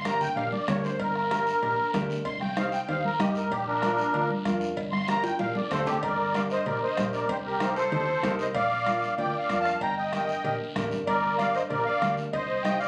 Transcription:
Already playing: G1
0.05 D4 G4 A#4 A#5, bombo rim, cowbell, high conga, short guiro
0.21 G5, low conga, short guiro
0.36 A#1 D4 G4 A#4 F5, cowbell, high conga, long guiro
0.52 D5, high conga
0.68 D2 D4 G4 A#4 C#5, bombo low, bombo rim, cowbell, high conga, low conga, low timbale, short guiro
0.83 C5, short guiro
0.99 G1 A#4, bombo low, cowbell, long guiro
1.15 bombo rim
1.31 D4 G4 A#4, bombo rim, cowbell, high conga, short guiro
1.47 short guiro
1.62 A#1 D4 G4 A#4, cowbell, high conga, long guiro
1.94 D2 D4 G4 A#4, bombo low, bombo rim, cowbell, high conga, low timbale, short guiro
2.10 short guiro
2.25 C2 C6, bombo low, cowbell, high conga, long guiro
2.41 G5, bombo rim, high conga
2.57 D#4 G4 C5 F5, bombo rim, cowbell, high conga, short guiro
2.72 G5, short guiro
2.88 D#2 D#4 G4 C5 F5, cowbell, high conga, long guiro
3.04 A#4, high conga
3.19 G2 D#4 G4 D#5, bombo low, bombo rim, cowbell, high conga, low conga, short guiro
3.35 A#4, short guiro
3.51 A#1 G4, bombo low, cowbell, high conga, long guiro
3.67 D4 A#4
3.82 D4 F4 A#4, bombo rim, cowbell, high conga, short guiro
3.98 short guiro
4.14 D2 D4 F4 A#4, cowbell, high conga, long guiro
4.30 high conga
4.45 F2 D4 F4 A#4, bombo low, bombo rim, cowbell, high conga, short guiro
4.61 short guiro
4.77 G1, bombo low, cowbell, high conga, long guiro
4.92 C6, bombo rim, high conga
5.08 D4 G4 A#4 A#5, bombo rim, cowbell, high conga, short guiro
5.24 G5, high timbale, short guiro
5.39 A#1 D4 G4 A#4 F5, cowbell, high conga, high timbale, long guiro
5.55 D5, high conga, low timbale
5.71 D2 D4 G4 A4 C5, bombo low, bombo rim, cowbell, short guiro
5.86 G4, low conga, low timbale, short guiro
6.03 G1 A#4 D5, bombo low, cowbell, high conga, long guiro
6.34 D4 G4 A#4 D5 F5, bombo rim, cowbell, high conga, short guiro
6.50 C5 D#5, short guiro
6.66 A#1 D4 G4 A#4 D5, cowbell, high conga, low conga, long guiro
6.82 C5 D#5
6.97 A#1 D4 G4 A#4, bombo low, bombo rim, cowbell, high conga, short guiro
7.13 A#4 D5, short guiro
7.29 C2 G4 C5, bombo low, cowbell, high conga, long guiro
7.45 G4 A#4
7.60 D#4 G4 C5, bombo rim, cowbell, high conga, short guiro
7.76 A4 C5, short guiro
7.92 D#2 D#4 G4 C5, cowbell, high conga, low conga, long guiro
8.23 C2 D#4 G4 A#4, bombo low, bombo rim, cowbell, high conga, low conga, low timbale, short guiro
8.39 C5 D#5, short guiro
8.55 A#1 D5 F5, bombo low, cowbell, high conga, long guiro
8.86 D4 F4 A#4, bombo rim, cowbell, high conga, short guiro
9.02 short guiro
9.18 D2 D4 F4 A#4 D5 G5, cowbell, high conga, low conga, long guiro
9.38 D5 F5
9.49 F2 D4 F4 A#4, bombo low, bombo rim, cowbell, high conga, short guiro
9.61 F5 A5
9.65 bombo rim, short guiro
9.81 G1 G5 A#5, bombo low, cowbell, high conga, long guiro
9.97 D#5 G5
10.12 D4 G4 A#4, bombo rim, cowbell, high conga, short guiro
10.29 short guiro
10.44 A#1 D4 G4 A#4, cowbell, high conga, low conga, long guiro
10.75 A1 D4 G4 A#4, bombo low, bombo rim, cowbell, high conga, low conga, low timbale, short guiro
10.91 G1, short guiro
11.07 G1 A#4 D5, bombo low, cowbell, high conga, long guiro
11.38 D4 G4 A#4 D5 F5, bombo rim, cowbell, high conga, short guiro
11.54 C5 D#5, short guiro
11.69 A#1 D4 G4 A#4 D5, cowbell, high conga, low conga, long guiro
11.85 D5 F5
12.01 D2 D4 G4 A#4, bombo low, bombo rim, cowbell, high conga, short guiro
12.17 short guiro
12.33 C2 C5 D#5, bombo low, cowbell, high conga, low conga, long guiro
12.63 D#4 G4 C5 D#5 G5, bombo rim, cowbell, high conga, short guiro
12.79 D5 F5, short guiro

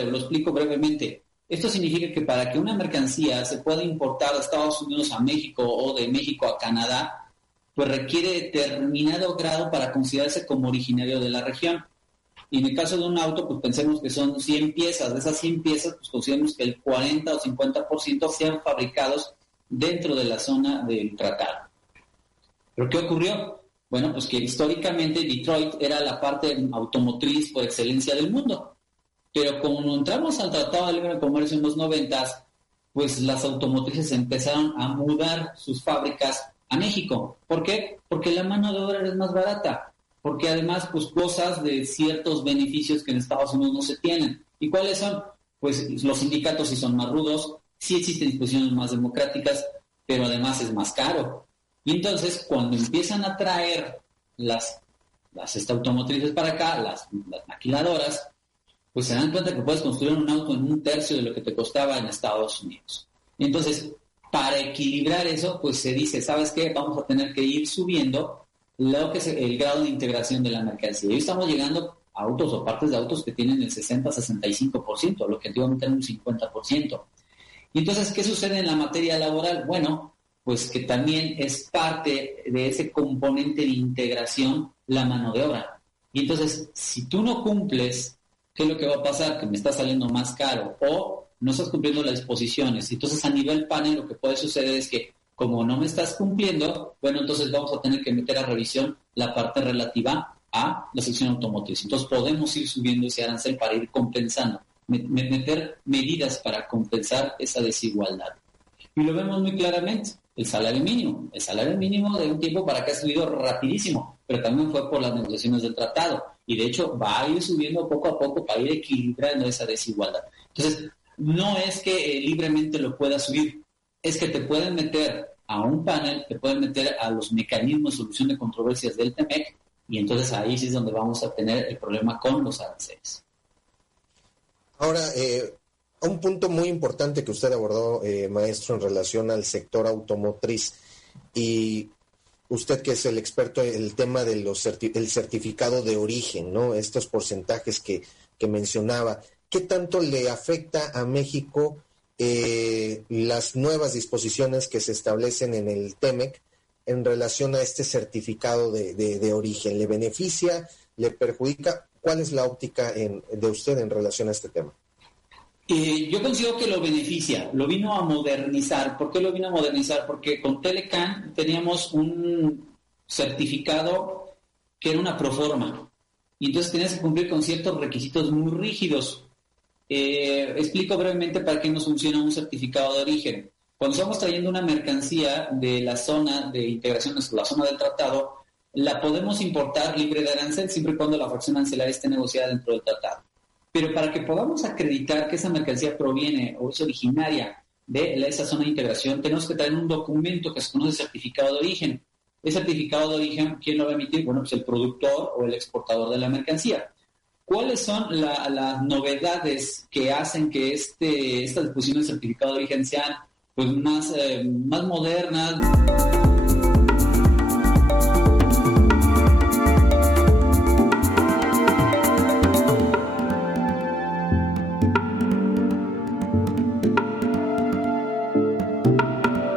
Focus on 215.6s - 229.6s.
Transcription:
Already playing: C4 E4 G4 A4 C5 A5 E6
215.62 F1 D4, low conga, shaker
215.74 kick, high conga, shaker
215.88 D5
215.99 djembe tone, shaker
216.13 F4, djembe slap, shaker
216.24 C4 E4 G4 A4, kick, mid tom, shaker
216.38 C4
216.48 djembe bass, low conga, shaker
216.63 G1 F4, shaker
216.74 A#3 D4 F4 A4 G5 D6, kick, high conga, shaker
216.88 D4, cross-stick
216.99 djembe bass, shaker
217.14 F4, djembe tone, high conga, shaker
217.24 kick, low conga, shaker
217.39 D4, djembe slap, djembe tone
217.50 high conga, shaker
217.64 G1 D4, low conga, shaker
217.76 kick, mid tom, djembe tone, shaker
217.90 D5
218.01 high conga, shaker
218.14 F4, djembe tone, low conga, shaker
218.26 A#3 D4 F4 A4, kick, shaker
218.39 C4, djembe slap, djembe tone, low conga, djembe bass
218.50 high conga, shaker
218.65 F4, mid tom, shaker
218.76 D2 A3 D4 F4 A4 D5 F5, kick, high conga, shaker
218.90 D4, cross-stick
219.02 djembe bass, shaker
219.16 F4, high conga, djembe tone, shaker
219.27 kick, low conga, shaker
219.41 D4, djembe slap, djembe tone
219.52 high conga, shaker
219.66 D2 D4, low conga, shaker
219.77 kick, high conga, shaker
219.91 D5
220.02 djembe tone, shaker
220.16 F4, djembe slap, shaker
220.27 A3 D4 F4 A4, kick, mid tom, shaker
220.42 C4
220.53 low conga, djembe bass, shaker
220.67 C2 F4, shaker
220.78 A#3 D4 E4 G4 A#4 E5 G5 C6, high conga, shaker
220.92 D4, cross-stick
221.03 djembe bass, shaker
221.17 E4, cross-stick, high conga, djembe tone, shaker
221.29 low conga, shaker
221.42 D4, djembe slap, djembe tone
221.53 high conga, shaker
221.68 D4, cross-stick, low conga, shaker
221.78 mid tom, djembe tone, shaker
221.93 D5
222.04 D4, djembe slap, high conga, shaker
222.18 C4, djembe tone, low conga, shaker
222.29 D5, shaker
222.42 G4, djembe slap, djembe tone, djembe bass, low conga
222.54 D5, high conga, shaker
222.68 A4, mid tom, shaker
222.80 F2 F3 A3 C4 E4 G4 C5 G5 A5, high conga
222.94 cross-stick
223.19 high conga
223.30 low conga
223.56 high conga
223.69 low conga
223.81 high conga
224.31 F2 A3 C4 E4 G4
224.56 low conga
224.81 G2 G3 A#3 D4 F4 A4, high conga
224.95 cross-stick
225.21 high conga
225.31 low conga
225.57 high conga
225.71 low conga
226.07 high conga
226.21 low conga
226.33 G2 A#3 D4 F4 A4
226.47 low conga
226.57 high conga
226.83 A3 D4 F4 A4 E5 F5, high conga
226.97 cross-stick
227.22 high conga
227.34 low conga
227.58 high conga
227.73 low conga
227.84 high conga
228.34 A3 D4 F4 A4
228.60 low conga
228.85 C3 A#3 C4 D4 E4 G4 D5, high conga
228.99 cross-stick
229.24 cross-stick, high conga
229.35 low conga

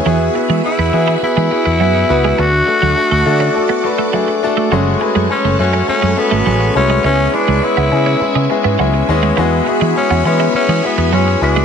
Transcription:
Already playing: E5
0.05 E2 E3 B3 E4 F#4 G#4 F#5 B5
0.34 B3 E4 F#4 G#4, muted clean electric guitar stroke
0.49 E3 G#3
0.63 B3 E4 F#4 B4
0.79 E2 B3
0.93 E3 B3 E4 F#4 G#4, muted clean electric guitar stroke
1.08 E4
1.22 B3 E4 F#4 B4, muted fretless electric bass stroke
1.37 E3 G#3
1.51 B3 E4 F#4 G#4, muted clean electric guitar stroke
1.66 E2 B3
1.80 F#2 F#3 B3 E4 F#4 G#4
1.95 muted clean electric guitar stroke
2.09 C#2 B3 E4 F#4 B4
2.24 G#3
2.38 D2 A3 D4 F#4 A4 D5 D6
2.67 A3 D4 F#4 A4, muted clean electric guitar stroke
2.82 D2 F#3
2.97 A3 D4 F#4 A4
3.11 D2 A3
3.26 D3 A3 D4 F#4 A4, muted clean electric guitar stroke
3.40 C#4
3.55 A3 D4 F#4 A4
3.69 B3
3.84 A3 D4 F#4 B4, muted clean electric guitar stroke
3.98 A3
4.13 F#3 A3 D4 F#4 G#4
4.28 muted clean electric guitar stroke
4.43 A3 D4 F#4 A4
4.57 A3
4.72 F#1 F#3 G#3 A3 C#4 F#4 G#4 A4 F#5 G#5 C#6
5.01 G#3 A3 C#4 F#4 B4, muted clean electric guitar stroke
5.15 F#2 G#3
5.30 G#3 A3 C#4 F#4 G#4
5.45 F#1 A3
5.59 F#2 G#3 A3 C#4 F#4 G#4, muted clean electric guitar stroke
5.73 C#4
5.88 G#3 A3 C#4 F#4 G#4, muted fretless electric bass stroke
6.02 F#2 G#3
6.17 G#3 A3 B3 C#4 F#4 A4, muted clean electric guitar stroke
6.31 G#1 A3
6.46 A1 F#3 G#3 A3 C#4 F#4 G#4
6.60 muted clean electric guitar stroke
6.75 C2 G#3 A3 C#4 F#4 B4
6.90 G#3
7.04 C#2 G#3 B3 C#4 E4 G#4 B4 E5
7.33 G#3 B3 C#4 D4 E4 B4, muted clean electric guitar stroke
7.48 C#2 G#3
7.63 G#3 B3 C#4 E4 G#4
7.77 C#2 B3
7.92 C#3 G#3 B3 C#4 E4 G#4, muted clean electric guitar stroke
8.06 C#4
8.21 G#3 B3 C#4 E4 G#4, muted fretless electric bass stroke
8.35 C#3 G#3
8.50 G#3 B3 C#4 E4 G#4, muted clean electric guitar stroke
8.64 G#2 B3
8.79 C#2 F#3 G#3 B3 C#4 E4 G#4
8.94 muted clean electric guitar stroke
9.09 D#2 G#3 B3 C#4 E4 G#4
9.23 G#3
9.37 E2 E3 G#3 B3 E4 F#4 G#4 F#5 B5
9.66 G#3 B3 E4 F#4 G#4, muted clean electric guitar stroke
9.81 E3 G#3
9.96 G#3 B3 C#4 E4 F#4 G#4
10.10 E2 B3
10.25 E3 G#3 B3 C#4 E4 F#4 B4, muted clean electric guitar stroke
10.40 E4
10.54 G#3 B3 C#4 E4 F#4 G#4, muted fretless electric bass stroke
10.68 E3 G#3
10.84 G#3 B3 E4 F#4 G#4, muted clean electric guitar stroke
10.98 E2 B3
11.12 F#2 F#3 G#3 B3 C#4 E4 F#4 G#4
11.28 muted clean electric guitar stroke
11.41 C#2 G#3 B3 D4 E4 F#4 G#4
11.56 G#3

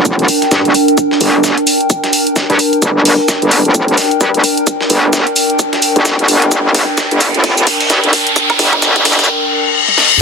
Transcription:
Already playing: F1 D4 A#4 G5
0.05 kick, closed hi-hat, shaker
0.19 closed hi-hat
0.28 open hi-hat, shaker
0.42 snare, closed hi-hat
0.51 G2, kick, snare, closed hi-hat, shaker
0.65 G1, closed hi-hat
0.74 open hi-hat, shaker
0.88 closed hi-hat
0.98 kick, closed hi-hat, shaker
1.11 snare
1.21 G1, open hi-hat, shaker
1.44 kick, snare, closed hi-hat, shaker
1.58 closed hi-hat
1.67 open hi-hat, shaker
1.81 closed hi-hat
1.90 kick, closed hi-hat, shaker
2.04 snare, closed hi-hat
2.13 open hi-hat, shaker
2.27 closed hi-hat
2.36 kick, snare, closed hi-hat, shaker
2.50 G2, closed hi-hat
2.59 open hi-hat, shaker
2.73 closed hi-hat
2.82 G1, kick, closed hi-hat, riser, shaker
3.05 open hi-hat
3.28 kick, snare, closed hi-hat, shaker
3.42 G1, closed hi-hat
3.51 open hi-hat, shaker
3.65 F1, closed hi-hat
3.75 kick, closed hi-hat, shaker
3.88 closed hi-hat
3.98 snare, open hi-hat, shaker
4.11 closed hi-hat
4.21 G2, kick, closed hi-hat, shaker
4.34 G1, closed hi-hat
4.44 open hi-hat, shaker
4.57 closed hi-hat
4.67 kick, closed hi-hat, shaker
4.81 snare
4.90 G1, open hi-hat, shaker
5.13 kick, snare, closed hi-hat, shaker
5.27 closed hi-hat
5.36 open hi-hat, shaker
5.50 closed hi-hat
5.59 kick, closed hi-hat, shaker
5.73 snare, closed hi-hat
5.82 open hi-hat, shaker
5.96 G1, closed hi-hat
6.05 kick, snare, closed hi-hat, shaker
6.19 G1, closed hi-hat
6.28 G1, open hi-hat, shaker
6.42 closed hi-hat
6.51 G1, kick, closed hi-hat, shaker
6.75 kick, open hi-hat
6.98 kick, snare, closed hi-hat, shaker
7.11 G1, closed hi-hat
7.21 kick, open hi-hat, shaker
7.34 F1, closed hi-hat
7.44 kick, closed hi-hat, open hi-hat
7.57 closed hi-hat, shaker
7.67 kick, open hi-hat
7.81 closed hi-hat, open hi-hat
7.90 G2, kick, snare, closed hi-hat, shaker
8.04 G1, closed hi-hat
8.13 kick, open hi-hat, shaker
8.27 closed hi-hat
8.36 kick, closed hi-hat, shaker
8.50 kick, snare, closed hi-hat, high woodblock
8.59 G1, kick, open hi-hat, shaker
8.73 kick, high woodblock
8.82 kick, snare, closed hi-hat, shaker
8.96 G1, kick, closed hi-hat
9.05 kick, snare, open hi-hat, shaker
9.12 snare, shaker
9.19 kick, snare, shaker
9.24 snare, shaker
9.28 reverse cymbal
9.88 high tom
9.98 snare
10.11 mid tom

